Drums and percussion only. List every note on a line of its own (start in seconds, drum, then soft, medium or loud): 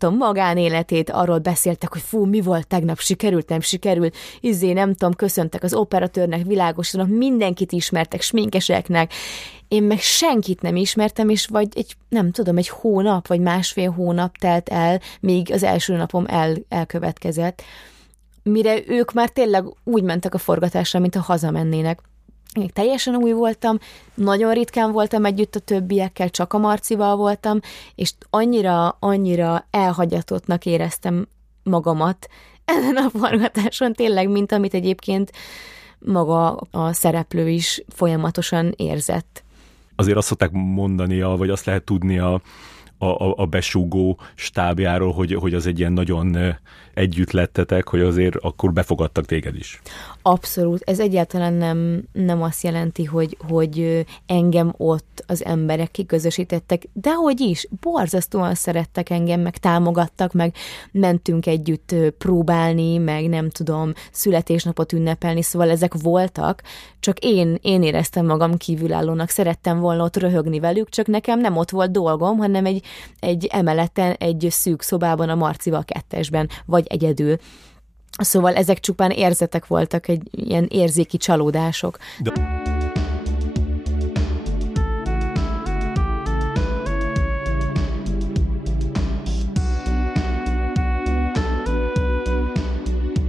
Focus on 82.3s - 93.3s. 82.36 kick loud
82.36 closed hi-hat medium
82.66 closed hi-hat medium
82.81 closed hi-hat medium
82.96 kick loud
82.96 snare loud
82.96 closed hi-hat medium
83.26 closed hi-hat medium
83.41 closed hi-hat medium
83.56 kick loud
83.56 closed hi-hat medium
83.86 closed hi-hat medium
84.01 closed hi-hat soft
84.16 kick loud
84.16 snare loud
84.16 closed hi-hat medium
84.46 closed hi-hat medium
84.61 closed hi-hat medium
84.76 kick loud
84.76 closed hi-hat medium
85.06 closed hi-hat medium
85.21 closed hi-hat medium
85.36 kick loud
85.36 snare loud
85.36 closed hi-hat medium
85.66 closed hi-hat medium
85.81 closed hi-hat medium
85.96 kick loud
85.96 closed hi-hat medium
86.26 closed hi-hat medium
86.41 closed hi-hat medium
86.56 kick loud
86.56 snare loud
86.56 closed hi-hat medium
86.86 closed hi-hat medium
87.01 closed hi-hat medium
87.16 kick loud
87.16 closed hi-hat medium
87.46 closed hi-hat medium
87.61 closed hi-hat medium
87.76 kick loud
87.76 snare loud
87.76 closed hi-hat medium
88.06 closed hi-hat medium
88.21 closed hi-hat medium
88.36 kick loud
88.36 closed hi-hat medium
88.66 closed hi-hat medium
88.81 closed hi-hat medium
88.96 kick loud
88.96 snare loud
88.96 clap medium
88.96 closed hi-hat medium
89.26 open hi-hat medium
89.41 closed hi-hat medium
89.56 kick loud
89.56 closed hi-hat medium
89.56 crash loud
89.86 closed hi-hat medium
90.16 kick loud
90.16 snare loud
90.16 closed hi-hat medium
90.46 closed hi-hat medium
90.76 kick loud
90.76 closed hi-hat medium
91.06 closed hi-hat medium
91.36 kick loud
91.36 snare loud
91.36 clap loud
91.36 closed hi-hat medium
91.66 closed hi-hat medium
91.96 kick loud
91.96 closed hi-hat medium
92.26 closed hi-hat medium
92.56 kick loud
92.56 snare loud
92.56 closed hi-hat medium
92.86 closed hi-hat medium
93.16 kick loud
93.16 closed hi-hat medium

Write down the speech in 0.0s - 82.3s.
tudom, magánéletét, arról beszéltek, hogy fú, mi volt tegnap, sikerült, nem sikerült, izé, nem tudom, köszöntek az operatőrnek, világosanak, mindenkit ismertek, sminkeseknek, én meg senkit nem ismertem, és vagy egy, nem tudom, egy hónap, vagy másfél hónap telt el, még az első napom el, elkövetkezett, mire ők már tényleg úgy mentek a forgatásra, mint ha hazamennének. Én teljesen új voltam, nagyon ritkán voltam együtt a többiekkel, csak a Marcival voltam, és annyira, annyira elhagyatottnak éreztem magamat ezen a forgatáson, tényleg, mint amit egyébként maga a szereplő is folyamatosan érzett. Azért azt szokták mondani, vagy azt lehet tudni a, a, a besúgó stábjáról, hogy, hogy az egy ilyen nagyon együtt lettetek, hogy azért akkor befogadtak téged is. Abszolút. Ez egyáltalán nem, nem azt jelenti, hogy, hogy engem ott az emberek kiközösítettek, de hogy is, borzasztóan szerettek engem, meg támogattak, meg mentünk együtt próbálni, meg nem tudom, születésnapot ünnepelni, szóval ezek voltak, csak én, én éreztem magam kívülállónak, szerettem volna ott röhögni velük, csak nekem nem ott volt dolgom, hanem egy, egy emeleten, egy szűk szobában a Marcival kettesben, vagy egyedül. Szóval ezek csupán érzetek voltak, egy ilyen érzéki csalódások. De